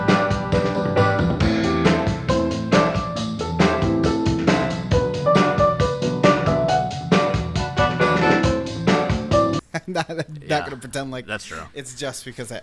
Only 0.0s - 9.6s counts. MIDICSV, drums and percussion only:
0, 0, Header, 1, 2, 480
1, 0, Start_track
1, 0, Tempo, 439560
1, 1538, Time_signature, 4, 2, 24, 8
1, 10477, End_track
2, 0, Start_track
2, 0, Title_t, "Drums"
2, 88, Note_on_c, 9, 62, 31
2, 89, Note_on_c, 9, 54, 100
2, 93, Note_on_c, 9, 38, 103
2, 97, Note_on_c, 9, 42, 83
2, 198, Note_off_c, 9, 54, 0
2, 198, Note_off_c, 9, 62, 0
2, 202, Note_off_c, 9, 38, 0
2, 206, Note_off_c, 9, 42, 0
2, 333, Note_on_c, 9, 36, 95
2, 334, Note_on_c, 9, 62, 30
2, 334, Note_on_c, 9, 63, 45
2, 337, Note_on_c, 9, 42, 66
2, 339, Note_on_c, 9, 54, 47
2, 442, Note_off_c, 9, 36, 0
2, 443, Note_off_c, 9, 62, 0
2, 443, Note_off_c, 9, 63, 0
2, 447, Note_off_c, 9, 42, 0
2, 448, Note_off_c, 9, 54, 0
2, 568, Note_on_c, 9, 54, 78
2, 571, Note_on_c, 9, 36, 95
2, 575, Note_on_c, 9, 62, 36
2, 577, Note_on_c, 9, 38, 58
2, 678, Note_off_c, 9, 54, 0
2, 680, Note_off_c, 9, 36, 0
2, 684, Note_off_c, 9, 62, 0
2, 686, Note_off_c, 9, 38, 0
2, 703, Note_on_c, 9, 38, 53
2, 811, Note_on_c, 9, 62, 30
2, 811, Note_on_c, 9, 63, 61
2, 812, Note_off_c, 9, 38, 0
2, 816, Note_on_c, 9, 54, 52
2, 921, Note_off_c, 9, 62, 0
2, 921, Note_off_c, 9, 63, 0
2, 925, Note_off_c, 9, 54, 0
2, 933, Note_on_c, 9, 48, 63
2, 1042, Note_off_c, 9, 48, 0
2, 1059, Note_on_c, 9, 47, 79
2, 1060, Note_on_c, 9, 63, 65
2, 1062, Note_on_c, 9, 54, 87
2, 1168, Note_off_c, 9, 47, 0
2, 1169, Note_off_c, 9, 63, 0
2, 1171, Note_off_c, 9, 54, 0
2, 1295, Note_on_c, 9, 62, 28
2, 1295, Note_on_c, 9, 63, 57
2, 1295, Note_on_c, 9, 64, 58
2, 1297, Note_on_c, 9, 43, 105
2, 1304, Note_on_c, 9, 54, 60
2, 1404, Note_off_c, 9, 62, 0
2, 1404, Note_off_c, 9, 63, 0
2, 1404, Note_off_c, 9, 64, 0
2, 1406, Note_off_c, 9, 43, 0
2, 1413, Note_off_c, 9, 54, 0
2, 1421, Note_on_c, 9, 43, 79
2, 1530, Note_off_c, 9, 43, 0
2, 1530, Note_on_c, 9, 49, 97
2, 1536, Note_on_c, 9, 36, 119
2, 1544, Note_on_c, 9, 62, 30
2, 1544, Note_on_c, 9, 64, 70
2, 1550, Note_on_c, 9, 54, 80
2, 1639, Note_off_c, 9, 49, 0
2, 1645, Note_off_c, 9, 36, 0
2, 1654, Note_off_c, 9, 62, 0
2, 1654, Note_off_c, 9, 64, 0
2, 1660, Note_off_c, 9, 54, 0
2, 1785, Note_on_c, 9, 42, 67
2, 1788, Note_on_c, 9, 54, 65
2, 1888, Note_on_c, 9, 63, 68
2, 1894, Note_off_c, 9, 42, 0
2, 1897, Note_off_c, 9, 54, 0
2, 1997, Note_off_c, 9, 63, 0
2, 2017, Note_on_c, 9, 54, 92
2, 2022, Note_on_c, 9, 38, 105
2, 2027, Note_on_c, 9, 42, 78
2, 2126, Note_off_c, 9, 54, 0
2, 2132, Note_off_c, 9, 38, 0
2, 2136, Note_off_c, 9, 42, 0
2, 2258, Note_on_c, 9, 36, 96
2, 2264, Note_on_c, 9, 42, 65
2, 2266, Note_on_c, 9, 54, 50
2, 2270, Note_on_c, 9, 63, 47
2, 2270, Note_on_c, 9, 64, 64
2, 2367, Note_off_c, 9, 36, 0
2, 2374, Note_off_c, 9, 42, 0
2, 2375, Note_off_c, 9, 54, 0
2, 2379, Note_off_c, 9, 63, 0
2, 2379, Note_off_c, 9, 64, 0
2, 2496, Note_on_c, 9, 36, 88
2, 2497, Note_on_c, 9, 54, 75
2, 2504, Note_on_c, 9, 42, 86
2, 2606, Note_off_c, 9, 36, 0
2, 2606, Note_off_c, 9, 54, 0
2, 2613, Note_off_c, 9, 42, 0
2, 2737, Note_on_c, 9, 62, 28
2, 2737, Note_on_c, 9, 63, 56
2, 2741, Note_on_c, 9, 42, 79
2, 2741, Note_on_c, 9, 54, 51
2, 2846, Note_off_c, 9, 62, 0
2, 2846, Note_off_c, 9, 63, 0
2, 2850, Note_off_c, 9, 42, 0
2, 2850, Note_off_c, 9, 54, 0
2, 2973, Note_on_c, 9, 42, 97
2, 2974, Note_on_c, 9, 63, 62
2, 2978, Note_on_c, 9, 38, 107
2, 2982, Note_on_c, 9, 54, 98
2, 3083, Note_off_c, 9, 42, 0
2, 3083, Note_off_c, 9, 63, 0
2, 3087, Note_off_c, 9, 38, 0
2, 3092, Note_off_c, 9, 54, 0
2, 3110, Note_on_c, 9, 38, 37
2, 3211, Note_on_c, 9, 62, 24
2, 3211, Note_on_c, 9, 63, 57
2, 3211, Note_on_c, 9, 64, 54
2, 3217, Note_on_c, 9, 36, 81
2, 3219, Note_off_c, 9, 38, 0
2, 3223, Note_on_c, 9, 54, 56
2, 3228, Note_on_c, 9, 42, 70
2, 3321, Note_off_c, 9, 62, 0
2, 3321, Note_off_c, 9, 63, 0
2, 3321, Note_off_c, 9, 64, 0
2, 3327, Note_off_c, 9, 36, 0
2, 3332, Note_off_c, 9, 54, 0
2, 3337, Note_off_c, 9, 42, 0
2, 3456, Note_on_c, 9, 42, 98
2, 3461, Note_on_c, 9, 64, 66
2, 3464, Note_on_c, 9, 54, 86
2, 3565, Note_off_c, 9, 42, 0
2, 3570, Note_off_c, 9, 64, 0
2, 3573, Note_off_c, 9, 54, 0
2, 3702, Note_on_c, 9, 54, 64
2, 3703, Note_on_c, 9, 42, 69
2, 3804, Note_on_c, 9, 63, 72
2, 3811, Note_off_c, 9, 54, 0
2, 3812, Note_off_c, 9, 42, 0
2, 3913, Note_off_c, 9, 63, 0
2, 3926, Note_on_c, 9, 54, 94
2, 3930, Note_on_c, 9, 38, 105
2, 3934, Note_on_c, 9, 42, 81
2, 4035, Note_off_c, 9, 54, 0
2, 4040, Note_off_c, 9, 38, 0
2, 4044, Note_off_c, 9, 42, 0
2, 4170, Note_on_c, 9, 36, 96
2, 4170, Note_on_c, 9, 54, 49
2, 4175, Note_on_c, 9, 42, 63
2, 4185, Note_on_c, 9, 62, 29
2, 4185, Note_on_c, 9, 63, 42
2, 4185, Note_on_c, 9, 64, 67
2, 4280, Note_off_c, 9, 36, 0
2, 4280, Note_off_c, 9, 54, 0
2, 4285, Note_off_c, 9, 42, 0
2, 4294, Note_off_c, 9, 62, 0
2, 4294, Note_off_c, 9, 63, 0
2, 4294, Note_off_c, 9, 64, 0
2, 4405, Note_on_c, 9, 54, 81
2, 4410, Note_on_c, 9, 36, 84
2, 4418, Note_on_c, 9, 42, 88
2, 4421, Note_on_c, 9, 62, 38
2, 4514, Note_off_c, 9, 54, 0
2, 4519, Note_off_c, 9, 36, 0
2, 4527, Note_off_c, 9, 42, 0
2, 4530, Note_off_c, 9, 62, 0
2, 4647, Note_on_c, 9, 42, 83
2, 4653, Note_on_c, 9, 54, 49
2, 4657, Note_on_c, 9, 36, 100
2, 4660, Note_on_c, 9, 62, 29
2, 4660, Note_on_c, 9, 63, 62
2, 4756, Note_off_c, 9, 42, 0
2, 4762, Note_off_c, 9, 54, 0
2, 4766, Note_off_c, 9, 36, 0
2, 4769, Note_off_c, 9, 62, 0
2, 4769, Note_off_c, 9, 63, 0
2, 4777, Note_on_c, 9, 38, 39
2, 4885, Note_on_c, 9, 42, 97
2, 4886, Note_off_c, 9, 38, 0
2, 4890, Note_on_c, 9, 38, 108
2, 4899, Note_on_c, 9, 54, 86
2, 4903, Note_on_c, 9, 63, 68
2, 4994, Note_off_c, 9, 42, 0
2, 4999, Note_off_c, 9, 38, 0
2, 5009, Note_off_c, 9, 54, 0
2, 5012, Note_off_c, 9, 63, 0
2, 5014, Note_on_c, 9, 38, 36
2, 5123, Note_off_c, 9, 38, 0
2, 5133, Note_on_c, 9, 42, 68
2, 5136, Note_on_c, 9, 54, 60
2, 5142, Note_on_c, 9, 62, 27
2, 5142, Note_on_c, 9, 63, 52
2, 5142, Note_on_c, 9, 64, 53
2, 5242, Note_off_c, 9, 42, 0
2, 5246, Note_off_c, 9, 54, 0
2, 5251, Note_off_c, 9, 62, 0
2, 5251, Note_off_c, 9, 63, 0
2, 5251, Note_off_c, 9, 64, 0
2, 5362, Note_on_c, 9, 42, 96
2, 5368, Note_on_c, 9, 36, 122
2, 5377, Note_on_c, 9, 54, 85
2, 5378, Note_on_c, 9, 62, 30
2, 5378, Note_on_c, 9, 64, 69
2, 5472, Note_off_c, 9, 42, 0
2, 5478, Note_off_c, 9, 36, 0
2, 5486, Note_off_c, 9, 54, 0
2, 5488, Note_off_c, 9, 62, 0
2, 5488, Note_off_c, 9, 64, 0
2, 5610, Note_on_c, 9, 42, 73
2, 5617, Note_on_c, 9, 54, 67
2, 5625, Note_on_c, 9, 62, 33
2, 5719, Note_off_c, 9, 42, 0
2, 5726, Note_off_c, 9, 54, 0
2, 5729, Note_on_c, 9, 63, 68
2, 5734, Note_off_c, 9, 62, 0
2, 5838, Note_off_c, 9, 63, 0
2, 5839, Note_on_c, 9, 54, 109
2, 5846, Note_on_c, 9, 38, 100
2, 5851, Note_on_c, 9, 42, 76
2, 5948, Note_off_c, 9, 54, 0
2, 5956, Note_off_c, 9, 38, 0
2, 5960, Note_off_c, 9, 42, 0
2, 6093, Note_on_c, 9, 36, 90
2, 6095, Note_on_c, 9, 54, 53
2, 6097, Note_on_c, 9, 42, 65
2, 6110, Note_on_c, 9, 62, 29
2, 6110, Note_on_c, 9, 63, 49
2, 6110, Note_on_c, 9, 64, 60
2, 6202, Note_off_c, 9, 36, 0
2, 6204, Note_off_c, 9, 54, 0
2, 6206, Note_off_c, 9, 42, 0
2, 6219, Note_off_c, 9, 62, 0
2, 6219, Note_off_c, 9, 63, 0
2, 6219, Note_off_c, 9, 64, 0
2, 6331, Note_on_c, 9, 36, 92
2, 6331, Note_on_c, 9, 54, 81
2, 6337, Note_on_c, 9, 42, 97
2, 6345, Note_on_c, 9, 62, 35
2, 6440, Note_off_c, 9, 36, 0
2, 6440, Note_off_c, 9, 54, 0
2, 6446, Note_off_c, 9, 42, 0
2, 6454, Note_off_c, 9, 62, 0
2, 6574, Note_on_c, 9, 42, 84
2, 6576, Note_on_c, 9, 54, 53
2, 6579, Note_on_c, 9, 62, 29
2, 6579, Note_on_c, 9, 63, 58
2, 6683, Note_off_c, 9, 42, 0
2, 6685, Note_off_c, 9, 54, 0
2, 6688, Note_off_c, 9, 62, 0
2, 6688, Note_off_c, 9, 63, 0
2, 6809, Note_on_c, 9, 42, 99
2, 6814, Note_on_c, 9, 38, 113
2, 6821, Note_on_c, 9, 54, 90
2, 6834, Note_on_c, 9, 62, 31
2, 6834, Note_on_c, 9, 63, 68
2, 6918, Note_off_c, 9, 42, 0
2, 6923, Note_off_c, 9, 38, 0
2, 6930, Note_off_c, 9, 54, 0
2, 6943, Note_off_c, 9, 62, 0
2, 6943, Note_off_c, 9, 63, 0
2, 6943, Note_on_c, 9, 38, 34
2, 7052, Note_off_c, 9, 38, 0
2, 7057, Note_on_c, 9, 36, 93
2, 7057, Note_on_c, 9, 54, 60
2, 7062, Note_on_c, 9, 42, 66
2, 7066, Note_on_c, 9, 62, 27
2, 7066, Note_on_c, 9, 63, 57
2, 7066, Note_on_c, 9, 64, 52
2, 7166, Note_off_c, 9, 54, 0
2, 7167, Note_off_c, 9, 36, 0
2, 7171, Note_off_c, 9, 42, 0
2, 7176, Note_off_c, 9, 62, 0
2, 7176, Note_off_c, 9, 63, 0
2, 7176, Note_off_c, 9, 64, 0
2, 7300, Note_on_c, 9, 42, 99
2, 7304, Note_on_c, 9, 54, 81
2, 7311, Note_on_c, 9, 62, 31
2, 7311, Note_on_c, 9, 64, 67
2, 7409, Note_off_c, 9, 42, 0
2, 7413, Note_off_c, 9, 54, 0
2, 7420, Note_off_c, 9, 62, 0
2, 7420, Note_off_c, 9, 64, 0
2, 7542, Note_on_c, 9, 42, 76
2, 7543, Note_on_c, 9, 54, 64
2, 7651, Note_off_c, 9, 42, 0
2, 7653, Note_off_c, 9, 54, 0
2, 7653, Note_on_c, 9, 63, 71
2, 7762, Note_off_c, 9, 63, 0
2, 7771, Note_on_c, 9, 38, 107
2, 7772, Note_on_c, 9, 54, 101
2, 7775, Note_on_c, 9, 42, 78
2, 7788, Note_on_c, 9, 62, 31
2, 7881, Note_off_c, 9, 38, 0
2, 7881, Note_off_c, 9, 54, 0
2, 7885, Note_off_c, 9, 42, 0
2, 7897, Note_off_c, 9, 62, 0
2, 8015, Note_on_c, 9, 36, 98
2, 8018, Note_on_c, 9, 42, 68
2, 8026, Note_on_c, 9, 54, 49
2, 8033, Note_on_c, 9, 62, 30
2, 8033, Note_on_c, 9, 63, 47
2, 8033, Note_on_c, 9, 64, 68
2, 8124, Note_off_c, 9, 36, 0
2, 8127, Note_off_c, 9, 42, 0
2, 8135, Note_off_c, 9, 54, 0
2, 8142, Note_off_c, 9, 62, 0
2, 8142, Note_off_c, 9, 63, 0
2, 8142, Note_off_c, 9, 64, 0
2, 8251, Note_on_c, 9, 36, 95
2, 8252, Note_on_c, 9, 42, 90
2, 8252, Note_on_c, 9, 54, 75
2, 8267, Note_on_c, 9, 62, 38
2, 8360, Note_off_c, 9, 36, 0
2, 8361, Note_off_c, 9, 42, 0
2, 8362, Note_off_c, 9, 54, 0
2, 8376, Note_off_c, 9, 62, 0
2, 8489, Note_on_c, 9, 42, 80
2, 8499, Note_on_c, 9, 36, 89
2, 8502, Note_on_c, 9, 62, 31
2, 8502, Note_on_c, 9, 63, 62
2, 8503, Note_on_c, 9, 54, 56
2, 8598, Note_off_c, 9, 42, 0
2, 8609, Note_off_c, 9, 36, 0
2, 8611, Note_off_c, 9, 62, 0
2, 8611, Note_off_c, 9, 63, 0
2, 8612, Note_off_c, 9, 54, 0
2, 8617, Note_on_c, 9, 38, 36
2, 8726, Note_off_c, 9, 38, 0
2, 8742, Note_on_c, 9, 38, 59
2, 8748, Note_on_c, 9, 62, 29
2, 8748, Note_on_c, 9, 63, 69
2, 8749, Note_on_c, 9, 54, 87
2, 8851, Note_off_c, 9, 38, 0
2, 8858, Note_off_c, 9, 54, 0
2, 8858, Note_off_c, 9, 62, 0
2, 8858, Note_off_c, 9, 63, 0
2, 8902, Note_on_c, 9, 38, 66
2, 8981, Note_on_c, 9, 63, 54
2, 8981, Note_on_c, 9, 64, 58
2, 8985, Note_on_c, 9, 54, 62
2, 9011, Note_off_c, 9, 38, 0
2, 9059, Note_on_c, 9, 38, 98
2, 9090, Note_off_c, 9, 63, 0
2, 9090, Note_off_c, 9, 64, 0
2, 9094, Note_off_c, 9, 54, 0
2, 9168, Note_off_c, 9, 38, 0
2, 9208, Note_on_c, 9, 42, 99
2, 9214, Note_on_c, 9, 36, 122
2, 9225, Note_on_c, 9, 54, 89
2, 9230, Note_on_c, 9, 64, 66
2, 9317, Note_off_c, 9, 42, 0
2, 9323, Note_off_c, 9, 36, 0
2, 9334, Note_off_c, 9, 54, 0
2, 9339, Note_off_c, 9, 64, 0
2, 9460, Note_on_c, 9, 42, 67
2, 9460, Note_on_c, 9, 54, 65
2, 9460, Note_on_c, 9, 62, 35
2, 9559, Note_on_c, 9, 63, 75
2, 9569, Note_off_c, 9, 54, 0
2, 9570, Note_off_c, 9, 42, 0
2, 9570, Note_off_c, 9, 62, 0
2, 9669, Note_off_c, 9, 63, 0
2, 9690, Note_on_c, 9, 38, 109
2, 9690, Note_on_c, 9, 54, 101
2, 9694, Note_on_c, 9, 42, 83
2, 9704, Note_on_c, 9, 62, 28
2, 9799, Note_off_c, 9, 38, 0
2, 9799, Note_off_c, 9, 54, 0
2, 9803, Note_off_c, 9, 42, 0
2, 9813, Note_off_c, 9, 62, 0
2, 9932, Note_on_c, 9, 36, 98
2, 9938, Note_on_c, 9, 42, 70
2, 9942, Note_on_c, 9, 63, 45
2, 9942, Note_on_c, 9, 64, 67
2, 9944, Note_on_c, 9, 54, 47
2, 10041, Note_off_c, 9, 36, 0
2, 10047, Note_off_c, 9, 42, 0
2, 10051, Note_off_c, 9, 63, 0
2, 10051, Note_off_c, 9, 64, 0
2, 10053, Note_off_c, 9, 54, 0
2, 10169, Note_on_c, 9, 36, 87
2, 10173, Note_on_c, 9, 42, 89
2, 10173, Note_on_c, 9, 54, 78
2, 10173, Note_on_c, 9, 62, 35
2, 10279, Note_off_c, 9, 36, 0
2, 10282, Note_off_c, 9, 42, 0
2, 10282, Note_off_c, 9, 62, 0
2, 10283, Note_off_c, 9, 54, 0
2, 10408, Note_on_c, 9, 42, 78
2, 10415, Note_on_c, 9, 62, 27
2, 10415, Note_on_c, 9, 63, 60
2, 10420, Note_on_c, 9, 54, 53
2, 10477, Note_off_c, 9, 42, 0
2, 10477, Note_off_c, 9, 54, 0
2, 10477, Note_off_c, 9, 62, 0
2, 10477, Note_off_c, 9, 63, 0
2, 10477, End_track
0, 0, End_of_file